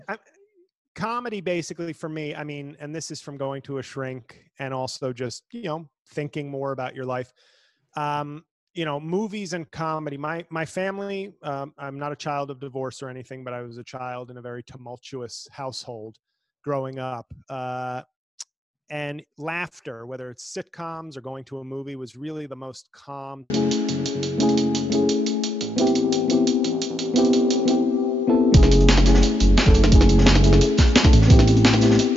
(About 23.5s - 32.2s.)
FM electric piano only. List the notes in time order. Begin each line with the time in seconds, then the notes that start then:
Already playing: A3 C#4 E4 G#4
23.52 A3 C#4 E4
23.56 G#4
24.38 A3 C#4 E4
24.43 G#4
24.90 A3 C#4 E4
24.95 G#4
25.76 B3 C4 E4
25.81 G4
26.28 B3 C4 E4
26.33 G4
27.14 B3 C4 E4
27.18 G4
27.65 B3 C4 E4
27.70 G4
28.27 B3 C4 E4 A4
28.52 A3 C#4 E4
28.57 G#4
29.03 A3 C#4 E4
29.08 G#4
29.65 A3 C#4 E4 A4
29.90 A3 C#4 E4
29.95 G#4
30.42 A3 C#4 E4
30.46 G#4
31.03 A3 C#4 E4 A4
31.27 B3 C4 E4
31.32 G4
31.79 B3 C4 E4
31.84 G4